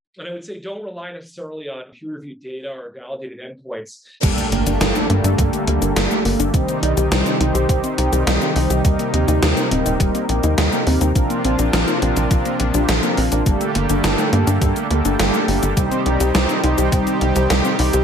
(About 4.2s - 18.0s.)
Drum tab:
CC |x---------------|----------------|----------------|----------------|
HH |xxxxxxxxxxxxx-ox|xxxxxxxxxxxxx-ox|xxxxxxxxxxxxx-ox|xxxxxxxxxxxxxxox|
SH |xx-xxx-xxx-xxx-x|xx-xxx-xxx-xxx-x|xx-xxx-xxx-xxx-x|xx-xxx-xxx-xxx-x|
SD |----o-------o---|----o-------o---|----o-------o---|----o-------o---|
BD |o-------o-------|o-------o-------|o-------o-------|o-------o-------|

CC |----------------|----------------|
HH |xxxxxxxxxxxxx-ox|xxxxxxxxxxxxx-ox|
SH |xx-xxx-xxx-xxx-x|xx-xxx-xxx-xxx-x|
SD |----o-------o---|----o-------o---|
BD |o-------o-------|o-------o-------|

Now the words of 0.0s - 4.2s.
And I would say don't rely necessarily on peer reviewed data or validated endpoints.